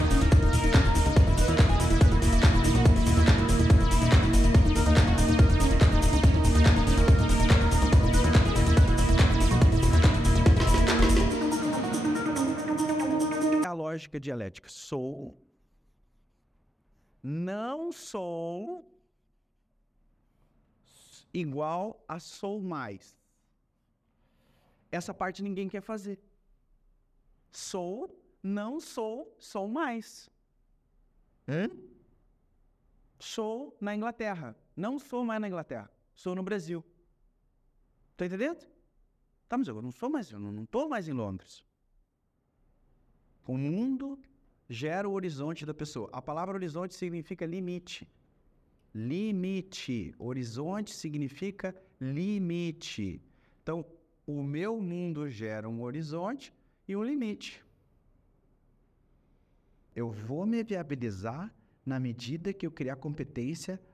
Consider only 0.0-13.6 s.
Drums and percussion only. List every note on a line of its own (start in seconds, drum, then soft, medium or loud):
0.00 closed hi-hat soft
0.10 open hi-hat loud
0.10 shaker medium
0.21 closed hi-hat medium
0.21 shaker soft
0.32 kick loud
0.32 closed hi-hat medium
0.32 shaker medium
0.42 closed hi-hat soft
0.42 shaker soft
0.53 open hi-hat loud
0.53 shaker medium
0.64 closed hi-hat medium
0.64 shaker soft
0.74 kick loud
0.74 clap loud
0.74 closed hi-hat medium
0.74 shaker medium
0.84 shaker soft
0.95 open hi-hat loud
0.95 shaker loud
1.06 closed hi-hat medium
1.06 shaker soft
1.16 kick loud
1.16 closed hi-hat medium
1.16 shaker medium
1.27 shaker soft
1.38 open hi-hat loud
1.38 shaker loud
1.48 closed hi-hat medium
1.48 shaker soft
1.59 kick loud
1.59 clap loud
1.59 closed hi-hat medium
1.59 shaker medium
1.69 closed hi-hat soft
1.69 shaker soft
1.80 open hi-hat loud
1.80 shaker medium
1.90 closed hi-hat medium
1.90 shaker soft
2.01 kick loud
2.01 closed hi-hat medium
2.01 shaker medium
2.12 closed hi-hat soft
2.12 shaker soft
2.22 open hi-hat loud
2.22 shaker loud
2.32 closed hi-hat medium
2.32 shaker soft
2.43 kick loud
2.43 clap loud
2.43 closed hi-hat medium
2.43 shaker medium
2.54 shaker soft
2.64 open hi-hat loud
2.64 shaker loud
2.75 closed hi-hat medium
2.75 shaker soft
2.85 kick loud
2.85 closed hi-hat medium
2.85 shaker medium
2.96 open hi-hat medium
2.96 shaker soft
3.06 open hi-hat loud
3.06 shaker loud
3.17 clap soft
3.17 closed hi-hat soft
3.17 shaker soft
3.27 kick loud
3.27 clap loud
3.27 closed hi-hat medium
3.27 shaker medium
3.38 closed hi-hat soft
3.38 shaker soft
3.49 open hi-hat loud
3.49 shaker medium
3.59 closed hi-hat medium
3.59 shaker soft
3.70 kick loud
3.70 closed hi-hat medium
3.70 shaker medium
3.79 closed hi-hat soft
3.79 shaker soft
3.91 open hi-hat loud
3.91 shaker loud
4.02 closed hi-hat medium
4.02 shaker soft
4.12 kick loud
4.12 clap loud
4.12 closed hi-hat medium
4.12 shaker medium
4.23 shaker soft
4.33 open hi-hat loud
4.33 shaker loud
4.44 closed hi-hat medium
4.44 shaker soft
4.54 kick loud
4.54 closed hi-hat medium
4.54 shaker medium
4.65 shaker soft
4.76 open hi-hat loud
4.76 shaker medium
4.86 closed hi-hat medium
4.86 shaker soft
4.97 kick loud
4.97 clap loud
4.97 closed hi-hat medium
4.97 shaker medium
5.07 closed hi-hat soft
5.18 open hi-hat loud
5.18 shaker loud
5.28 closed hi-hat medium
5.28 shaker soft
5.39 kick loud
5.39 closed hi-hat medium
5.39 shaker soft
5.49 closed hi-hat soft
5.49 shaker soft
5.60 open hi-hat loud
5.60 shaker loud
5.70 closed hi-hat medium
5.70 shaker soft
5.81 kick loud
5.81 clap loud
5.81 closed hi-hat medium
5.81 shaker soft
5.91 shaker soft
6.02 open hi-hat loud
6.02 shaker loud
6.13 closed hi-hat medium
6.13 shaker soft
6.24 kick loud
6.24 closed hi-hat medium
6.24 shaker medium
6.33 shaker soft
6.44 open hi-hat loud
6.44 shaker medium
6.55 clap soft
6.55 closed hi-hat medium
6.55 shaker soft
6.66 kick loud
6.66 clap loud
6.66 closed hi-hat medium
6.66 shaker medium
6.76 closed hi-hat soft
6.76 shaker soft
6.87 open hi-hat loud
6.87 shaker medium
6.97 closed hi-hat medium
6.97 shaker soft
7.08 kick loud
7.08 closed hi-hat medium
7.08 shaker medium
7.18 closed hi-hat soft
7.18 shaker soft
7.29 open hi-hat loud
7.29 shaker medium
7.40 closed hi-hat medium
7.40 shaker soft
7.50 kick loud
7.50 clap loud
7.50 closed hi-hat medium
7.50 shaker soft
7.61 shaker soft
7.71 open hi-hat loud
7.71 shaker medium
7.81 closed hi-hat medium
7.81 shaker soft
7.93 kick loud
7.93 closed hi-hat medium
7.93 shaker medium
8.03 shaker soft
8.13 open hi-hat loud
8.13 shaker loud
8.24 closed hi-hat medium
8.24 shaker soft
8.34 kick loud
8.34 clap loud
8.34 closed hi-hat medium
8.34 shaker soft
8.45 closed hi-hat soft
8.45 shaker soft
8.56 open hi-hat loud
8.56 shaker medium
8.66 closed hi-hat medium
8.66 shaker soft
8.77 kick loud
8.77 closed hi-hat medium
8.77 shaker soft
8.88 closed hi-hat soft
8.88 shaker soft
8.98 open hi-hat loud
8.98 shaker medium
9.09 closed hi-hat medium
9.09 shaker soft
9.19 kick loud
9.19 clap loud
9.19 closed hi-hat medium
9.19 shaker medium
9.30 shaker soft
9.40 open hi-hat loud
9.40 shaker medium
9.51 closed hi-hat medium
9.51 shaker soft
9.61 kick loud
9.61 closed hi-hat medium
9.61 shaker medium
9.71 open hi-hat medium
9.71 shaker soft
9.82 open hi-hat loud
9.82 shaker medium
9.93 clap soft
9.93 closed hi-hat medium
9.93 shaker soft
10.04 kick loud
10.04 clap loud
10.04 closed hi-hat medium
10.04 shaker medium
10.14 closed hi-hat soft
10.14 shaker soft
10.25 open hi-hat loud
10.25 shaker medium
10.35 closed hi-hat medium
10.35 shaker soft
10.46 kick loud
10.46 snare medium
10.46 closed hi-hat medium
10.46 shaker medium
10.56 open hi-hat medium
10.56 shaker soft
10.60 snare medium
10.67 open hi-hat loud
10.67 shaker loud
10.74 snare medium
10.74 closed hi-hat medium
10.74 shaker soft
10.88 snare medium
10.88 clap loud
10.88 closed hi-hat medium
10.88 shaker soft
10.99 snare loud
10.99 closed hi-hat soft
10.99 shaker soft
11.09 open hi-hat loud
11.09 shaker medium
11.16 snare loud
11.16 closed hi-hat medium
11.30 shaker medium
11.41 shaker soft
11.52 shaker medium
11.62 shaker soft
11.73 shaker soft
11.84 shaker soft
11.93 shaker medium
12.04 shaker soft
12.15 shaker soft
12.25 shaker soft
12.36 shaker loud
12.47 shaker soft
12.58 shaker medium
12.68 shaker soft
12.78 shaker loud
12.88 shaker soft
12.99 shaker soft
13.10 shaker soft
13.20 shaker medium
13.32 shaker soft
13.41 shaker medium
13.52 shaker soft